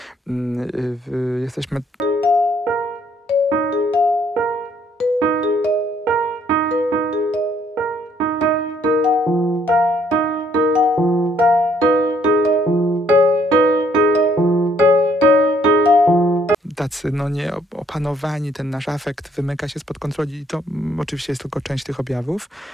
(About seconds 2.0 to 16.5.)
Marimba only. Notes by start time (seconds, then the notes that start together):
2.02 G#4
2.23 F5
3.29 C#5
3.73 G#4
3.94 F5
5.00 B4
5.43 G#4
5.64 D#5
6.71 B4
7.13 G#4
7.34 D#5
8.41 D#5
8.84 A#4
9.04 F#5
9.68 F5
10.11 D#5
10.54 A#4
10.75 F#5
11.39 F5
11.82 B4
12.24 G#4
12.45 D#5
13.09 C#5
13.52 B4
13.95 G#4
14.15 D#5
14.79 C#5
15.21 C#5
15.64 G#4
15.86 F5
16.49 D#5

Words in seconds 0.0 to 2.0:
mm, y, jesteśmy